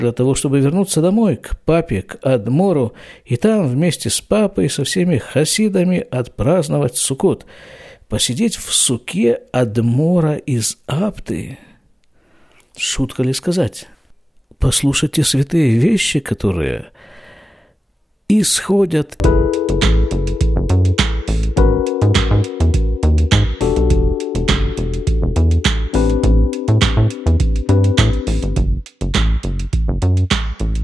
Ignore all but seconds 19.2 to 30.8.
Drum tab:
HH |x-xxx-xxx-xxx-ox|x-xxx-xxx-xxx-ox|x-xxx-xxx-xxx-ox|x-xxx-xxxxxxxxox|
CP |----x-------x---|----x-------x---|----x-------x---|----x-------x---|
SD |----o-------o---|----o-------o---|----o-------o---|----o-------o---|
BD |o---o---o---o---|o---o---o---o---|o---o---o---o---|o---o---o---o---|

HH |x-xxx-xxx-xxx-xx|
CP |----x-------x---|
SD |----o-------o---|
BD |o---o---o---o---|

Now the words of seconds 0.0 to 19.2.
для того, чтобы вернуться домой, к папе, к Адмору, и там вместе с папой, со всеми хасидами отпраздновать Суккот. Посидеть в суке Адмора из Апты. Шутка ли сказать? Послушайте святые вещи, которые исходят